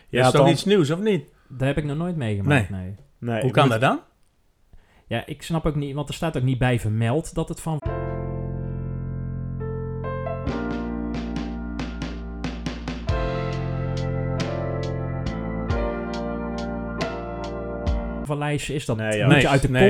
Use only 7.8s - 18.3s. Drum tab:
CC |------------|------------|x-----------|------------|
HH |------------|------------|x-x-x-x-x-x-|x-x-x-x-x-x-|
SD |------------|oo-oo-oo-ooo|------o-----|------o-----|
BD |------------|------------|o-----------|o---------o-|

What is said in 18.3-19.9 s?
Van is. Dat Nee, ja. moet je uit de nee.